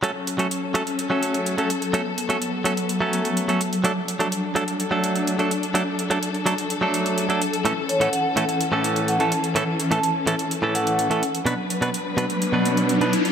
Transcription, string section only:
0.04 7.61 F#3 medium
0.04 1.92 C#4 medium
0.04 3.81 A4 medium
1.94 3.83 B3 medium
3.85 7.62 D4 medium
3.85 11.42 A4 medium
7.65 11.43 E3 medium
7.65 11.43 C#4 medium
11.46 13.31 F#3 medium
11.46 13.31 D4 medium
11.46 13.31 B4 medium

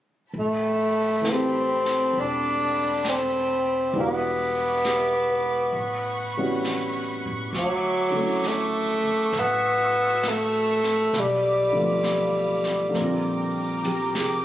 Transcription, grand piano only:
1.21 3.91 E3 soft
1.21 3.94 A3 soft
1.27 3.96 C4 soft
1.27 3.95 B4 soft
1.32 3.98 G4 soft
3.93 5.73 E3 soft
3.93 5.74 G3 soft
3.93 5.74 B3 soft
3.93 5.75 D4 soft
3.98 5.76 F#4 soft
4.86 5.57 G4 soft
5.30 5.93 B4 soft
6.37 7.54 E3 soft
6.37 7.55 G3 soft
6.37 7.55 B3 soft
6.37 7.55 C#4 soft
6.37 7.56 F#4 medium
8.10 11.11 D3 soft
8.10 11.13 F#3 soft
8.16 11.14 A3 soft
8.16 11.15 C#4 soft
8.21 11.17 E4 soft
11.71 12.87 D3 soft
11.71 12.90 F3 soft
11.76 12.94 A3 soft
11.76 12.96 B3 soft
11.82 12.97 F4 soft
12.89 14.45 D3 soft
12.89 14.45 F3 soft
12.95 14.45 A#3 soft
12.95 14.45 C4 soft
13.00 14.45 F4 soft
13.85 14.43 G4 soft
14.15 14.45 G#4 soft

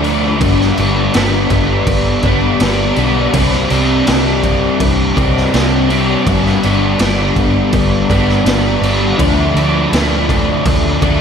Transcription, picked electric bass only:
0.00 0.43 D2 loud
0.41 0.71 G1 loud
0.78 1.08 G1 medium
1.16 1.45 G1 loud
1.51 1.80 G1 medium
1.87 2.17 G1 loud
2.24 2.54 G1 medium
2.61 2.91 G1 loud
2.97 3.27 B1 medium
3.34 3.64 C2 medium
3.71 4.00 C2 medium
4.08 4.68 C2 medium
4.81 5.10 C2 medium
5.17 5.47 C2 medium
5.54 6.14 C2 medium
6.27 6.57 G1 medium
6.64 6.94 G1 medium
7.00 7.30 G1 medium
7.36 7.66 G1 medium
7.74 8.04 G1 loud
8.10 8.40 G1 medium
8.45 8.76 G1 medium
8.82 9.12 G1 medium
9.20 9.50 D2 loud
9.54 9.85 D2 medium
9.93 10.53 D2 medium
10.66 10.96 D2 medium
11.02 11.21 D2 medium

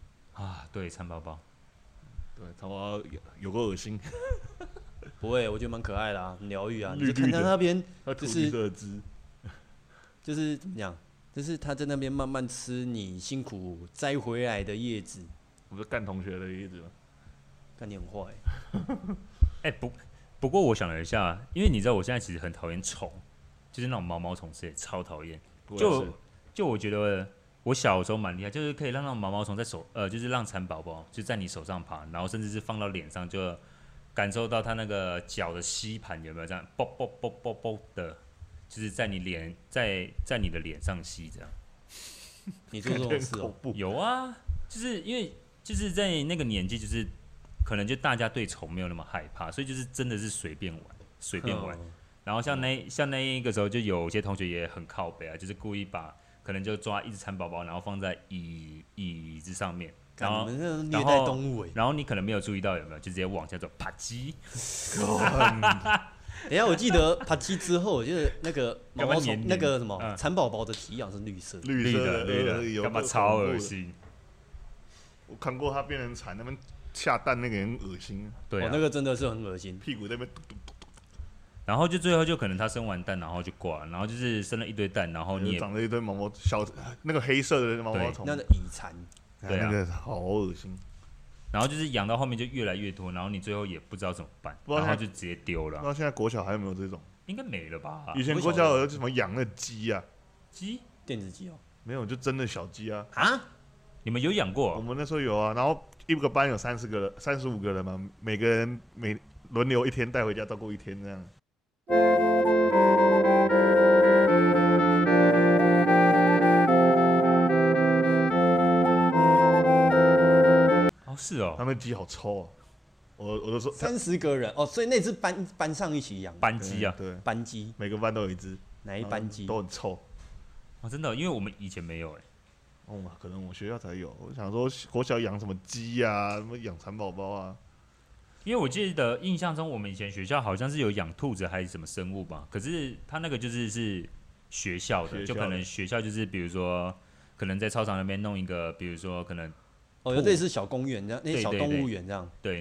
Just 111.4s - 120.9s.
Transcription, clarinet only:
111.89 112.16 F4 soft
112.16 112.42 F4 soft
112.43 112.69 F4 soft
112.70 112.95 E4 soft
112.96 113.22 E4 soft
113.23 113.48 E4 soft
113.49 113.75 E4 soft
113.76 114.01 E4 soft
114.01 114.27 E4 soft
114.28 114.53 D4 soft
114.54 114.79 D4 soft
114.80 115.05 D4 soft
115.05 115.31 D4 medium
115.32 115.58 D4 soft
115.58 115.85 D4 soft
115.85 116.12 D4 soft
116.12 116.39 D4 soft
116.39 116.67 D4 soft
116.67 116.93 C4 soft
116.94 117.21 C4 soft
117.21 117.49 C4 soft
117.49 117.75 C4 soft
117.75 118.03 C4 soft
118.04 118.31 C4 soft
118.31 118.58 C4 soft
118.59 118.85 C4 soft
118.86 119.12 C4 soft
119.13 119.38 C4 soft
119.39 119.64 C4 soft
119.64 119.91 C4 soft
119.91 120.17 C4 soft
120.18 120.43 C4 soft
120.44 120.70 C4 soft
120.70 120.89 D4 soft

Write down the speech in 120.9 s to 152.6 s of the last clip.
哦，是哦，他们鸡好臭哦！我我都说三十个人哦，所以那只班班上一起养班鸡啊，对，班鸡，每个班都有一只，哪一班鸡都很臭啊！真的，因为我们以前没有哎，哦，可能我学校才有。我想说，国小养什么鸡啊，什么养蚕宝宝啊？因为我记得印象中，我们以前学校好像是有养兔子还是什么生物吧？可是他那个就是是学校的，校的就可能学校就是比如说，可能在操场那边弄一个，比如说可能哦，类似小公园这样，那些小动物园这样对对对。